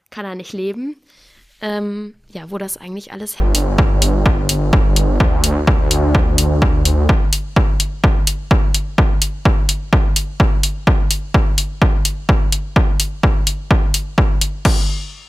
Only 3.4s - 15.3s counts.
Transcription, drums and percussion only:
3.55 open hi-hat
3.78 kick
4.02 open hi-hat
4.26 kick
4.49 open hi-hat
4.73 kick
4.96 open hi-hat
5.20 kick
5.44 open hi-hat
5.67 kick
5.91 open hi-hat
6.15 kick
6.38 open hi-hat
6.62 kick
6.85 open hi-hat
7.09 kick
7.33 open hi-hat
7.56 kick
7.80 open hi-hat
8.04 kick
8.27 open hi-hat
8.51 kick
8.74 open hi-hat
8.98 kick
9.22 open hi-hat
9.45 kick
9.69 open hi-hat
9.93 kick
10.16 open hi-hat
10.40 kick
10.63 open hi-hat
10.87 kick
11.11 open hi-hat
11.34 kick
11.58 open hi-hat
11.82 kick
12.05 open hi-hat
12.29 kick
12.52 open hi-hat
12.76 kick
13.00 open hi-hat
13.23 kick
13.47 open hi-hat
13.71 kick
13.94 open hi-hat
14.18 kick
14.41 open hi-hat
14.65 kick, crash

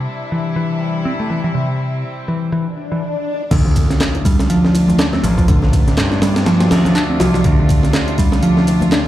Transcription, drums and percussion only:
3.51 kick, closed hi-hat, crash
3.65 low conga
3.76 kick, closed hi-hat, ride
3.90 snare, closed hi-hat
4.01 snare, clap, closed hi-hat
4.15 closed hi-hat, high bongo
4.25 kick, closed hi-hat, ride
4.39 snare, closed hi-hat
4.50 closed hi-hat
4.64 snare
4.74 closed hi-hat, ride, high bongo
4.88 closed hi-hat, high conga, low conga
4.99 snare, clap, closed hi-hat
5.13 snare, high conga
5.23 closed hi-hat, ride, high conga, low conga
5.38 kick, closed hi-hat, high bongo
5.48 kick, closed hi-hat, high conga
5.62 snare, low conga
5.73 kick, closed hi-hat, ride
5.87 snare, closed hi-hat
5.97 snare, clap, closed hi-hat
6.11 snare, high bongo, high conga
6.22 snare, closed hi-hat, ride
6.36 snare, closed hi-hat
6.46 snare, closed hi-hat
6.60 snare, closed hi-hat
6.71 snare, closed hi-hat, ride
6.85 snare, closed hi-hat, low conga
6.95 clap, closed hi-hat
7.20 snare, closed hi-hat, ride, high bongo, low conga
7.34 snare, closed hi-hat
7.44 kick, closed hi-hat
7.46 closed hi-hat
7.59 low conga
7.69 kick, closed hi-hat, ride
7.83 snare, closed hi-hat
7.93 snare, clap, closed hi-hat
8.08 closed hi-hat, high bongo
8.18 kick, closed hi-hat, ride
8.32 snare, closed hi-hat
8.43 closed hi-hat
8.57 snare
8.67 closed hi-hat, ride, high bongo
8.81 closed hi-hat, high conga, low conga
8.92 snare, clap, closed hi-hat

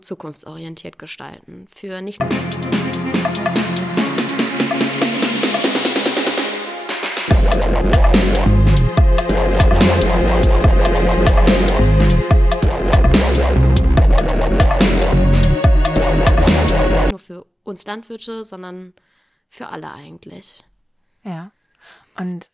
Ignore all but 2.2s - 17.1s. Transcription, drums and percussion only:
2.21 low woodblock
2.31 snare
2.52 closed hi-hat
2.63 closed hi-hat
2.72 snare
2.93 closed hi-hat
3.14 snare
3.25 low woodblock
3.35 closed hi-hat
3.46 low woodblock
3.56 snare
3.77 closed hi-hat
3.97 snare
4.18 snare, closed hi-hat
4.29 closed hi-hat
4.39 snare
4.60 snare, closed hi-hat
4.71 low woodblock
4.81 snare
5.02 snare, closed hi-hat, low woodblock
5.22 snare
5.43 snare, closed hi-hat
5.54 low woodblock
5.64 snare
5.75 snare
5.85 snare, closed hi-hat
5.96 snare, closed hi-hat
6.06 snare
6.17 snare
6.27 snare, closed hi-hat
6.38 snare
6.89 snare
7.03 snare
7.17 snare
7.31 kick, crash, low woodblock
7.52 closed hi-hat, low woodblock
7.63 closed hi-hat
7.93 kick, open hi-hat, low woodblock
8.04 low woodblock
8.14 snare
8.35 closed hi-hat
8.67 snare
8.77 closed hi-hat
8.97 kick, low woodblock
9.18 closed hi-hat, low woodblock
9.29 closed hi-hat
9.60 kick, open hi-hat, low woodblock
9.71 low woodblock
9.81 snare
10.02 closed hi-hat
10.43 kick, closed hi-hat
10.64 kick, low woodblock
10.85 closed hi-hat, low woodblock
10.96 closed hi-hat
11.27 kick, open hi-hat, low woodblock
11.38 low woodblock
11.47 snare
11.68 closed hi-hat
12.00 snare
12.10 closed hi-hat
12.31 kick, low woodblock
12.52 closed hi-hat, low woodblock
12.62 kick, closed hi-hat
12.93 kick, open hi-hat, low woodblock
13.04 low woodblock
13.14 snare
13.35 closed hi-hat
13.77 kick, closed hi-hat
13.97 kick, low woodblock
14.18 closed hi-hat, low woodblock
14.29 closed hi-hat
14.60 kick, open hi-hat, low woodblock
14.71 low woodblock
14.81 snare
15.02 closed hi-hat
15.33 snare
15.43 closed hi-hat
15.64 kick, low woodblock
15.85 closed hi-hat, low woodblock
15.96 closed hi-hat
16.27 kick, open hi-hat, low woodblock
16.38 low woodblock
16.47 snare
16.68 closed hi-hat

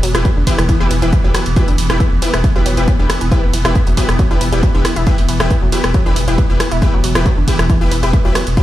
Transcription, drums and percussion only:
0.03 open hi-hat, ride
0.15 cross-stick, closed hi-hat
0.25 kick, closed hi-hat
0.47 kick, open hi-hat, ride
0.58 cross-stick, closed hi-hat
0.69 kick, closed hi-hat
0.91 open hi-hat, ride
1.02 closed hi-hat
1.13 kick, closed hi-hat
1.35 cross-stick, open hi-hat, ride
1.46 closed hi-hat
1.56 kick, closed hi-hat
1.68 open hi-hat
1.78 open hi-hat, ride
1.90 cross-stick, closed hi-hat
2.00 kick, closed hi-hat
2.22 open hi-hat, ride
2.34 cross-stick, closed hi-hat
2.44 kick, closed hi-hat
2.66 open hi-hat, ride
2.77 closed hi-hat
2.88 kick, closed hi-hat
3.10 cross-stick, open hi-hat, ride
3.21 closed hi-hat
3.32 kick, closed hi-hat
3.53 open hi-hat, ride
3.65 cross-stick, closed hi-hat
3.75 kick, closed hi-hat
3.87 open hi-hat
3.97 kick, open hi-hat, ride
4.09 cross-stick, closed hi-hat
4.19 kick, closed hi-hat
4.41 open hi-hat, ride
4.53 closed hi-hat
4.63 kick, closed hi-hat
4.85 cross-stick, open hi-hat, ride
4.96 closed hi-hat
5.07 kick, closed hi-hat
5.18 open hi-hat
5.29 open hi-hat, ride
5.40 cross-stick, closed hi-hat
5.50 kick, closed hi-hat
5.72 open hi-hat, ride
5.84 cross-stick, closed hi-hat
5.94 kick, closed hi-hat
6.16 open hi-hat, ride
6.28 closed hi-hat
6.38 kick, closed hi-hat
6.60 cross-stick, open hi-hat, ride
6.72 closed hi-hat
6.82 kick, closed hi-hat
7.04 open hi-hat, ride
7.15 cross-stick, closed hi-hat
7.26 kick, closed hi-hat
7.48 kick, open hi-hat, ride
7.59 cross-stick, closed hi-hat
7.70 kick, closed hi-hat
7.91 open hi-hat, ride
8.03 closed hi-hat
8.13 kick, closed hi-hat
8.35 cross-stick, open hi-hat, ride
8.47 closed hi-hat
8.57 kick, closed hi-hat

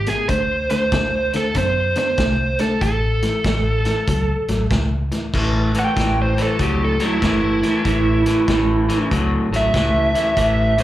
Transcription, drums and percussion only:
0.06 snare, closed hi-hat
0.29 kick, closed hi-hat
0.70 snare, closed hi-hat
0.92 kick, snare, closed hi-hat
1.33 snare, closed hi-hat
1.54 kick, snare, closed hi-hat
1.95 snare, closed hi-hat
2.18 kick, snare, closed hi-hat
2.59 snare, closed hi-hat
2.81 kick, closed hi-hat
3.23 snare, closed hi-hat
3.44 kick, snare, closed hi-hat
3.85 snare, closed hi-hat
4.07 kick, closed hi-hat
4.48 snare, closed hi-hat
4.70 kick, snare, closed hi-hat
5.12 snare, closed hi-hat
5.34 kick, snare, crash
5.74 snare, closed hi-hat
5.97 kick, snare, closed hi-hat
6.38 snare, closed hi-hat
6.59 kick, closed hi-hat
7.00 snare, closed hi-hat
7.22 kick, snare, closed hi-hat
7.63 snare, closed hi-hat
7.85 kick, snare, closed hi-hat
8.26 snare, closed hi-hat
8.48 kick, snare, closed hi-hat
8.90 snare, closed hi-hat
9.11 kick, closed hi-hat
9.54 snare, closed hi-hat
9.74 kick, snare, closed hi-hat
10.15 snare, closed hi-hat
10.37 kick, snare, closed hi-hat
10.78 snare, closed hi-hat

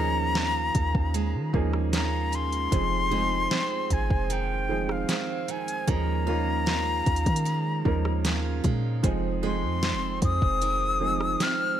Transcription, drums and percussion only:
0.35 snare
0.75 kick, closed hi-hat
0.95 kick
1.14 closed hi-hat
1.54 kick
1.73 cross-stick
1.93 snare, closed hi-hat
2.33 closed hi-hat
2.52 closed hi-hat
2.72 kick, closed hi-hat
3.51 snare
3.90 kick, closed hi-hat
4.10 kick
4.30 closed hi-hat
4.89 cross-stick
5.09 snare, closed hi-hat
5.48 closed hi-hat
5.68 closed hi-hat
5.88 kick, closed hi-hat
6.67 snare
7.06 kick, closed hi-hat
7.16 closed hi-hat
7.26 kick, closed hi-hat
7.36 closed hi-hat
7.46 closed hi-hat
7.85 kick
8.05 cross-stick
8.25 snare, closed hi-hat
8.64 kick, closed hi-hat
9.04 kick, closed hi-hat
9.83 snare
10.22 kick, closed hi-hat
10.42 kick
10.62 closed hi-hat
11.21 cross-stick
11.40 snare, closed hi-hat

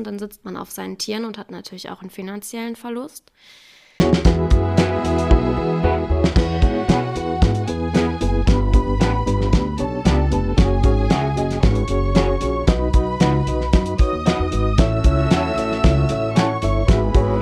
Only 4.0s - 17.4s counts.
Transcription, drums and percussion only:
4.13 snare
4.25 kick, snare, closed hi-hat
4.50 kick, closed hi-hat
4.77 snare, closed hi-hat
5.05 closed hi-hat
5.18 closed hi-hat
5.31 kick
6.24 snare
6.36 kick, snare, crash
6.62 kick, closed hi-hat
6.89 snare, closed hi-hat
7.16 closed hi-hat
7.42 kick, snare, closed hi-hat
7.55 closed hi-hat
7.68 closed hi-hat
7.94 snare, closed hi-hat
8.21 closed hi-hat
8.47 kick, snare, closed hi-hat
8.73 kick, closed hi-hat
9.01 snare, closed hi-hat
9.27 closed hi-hat
9.41 snare
9.53 kick, snare, closed hi-hat
9.78 closed hi-hat
10.05 snare, closed hi-hat
10.32 closed hi-hat
10.58 kick, snare, closed hi-hat
10.83 kick, closed hi-hat
11.10 snare, closed hi-hat
11.37 closed hi-hat
11.51 snare, closed hi-hat
11.63 kick, snare, closed hi-hat
11.75 closed hi-hat
11.88 closed hi-hat
12.15 snare, closed hi-hat
12.41 closed hi-hat
12.67 kick, snare, closed hi-hat
12.94 kick, closed hi-hat
13.20 snare, closed hi-hat
13.47 closed hi-hat
13.61 snare
13.73 kick, snare, closed hi-hat
13.86 closed hi-hat
13.98 kick, closed hi-hat
14.26 snare, closed hi-hat
14.52 closed hi-hat
14.78 kick, snare, closed hi-hat
15.04 kick, closed hi-hat
15.31 snare, closed hi-hat
15.58 closed hi-hat
15.72 snare
15.84 kick, snare, closed hi-hat
16.09 closed hi-hat
16.36 snare, closed hi-hat
16.62 closed hi-hat
16.88 kick, snare, closed hi-hat
17.14 kick, closed hi-hat

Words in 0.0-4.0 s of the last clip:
dann sitzt man auf seinen Tieren und hat natürlich auch einen finanziellen Verlust.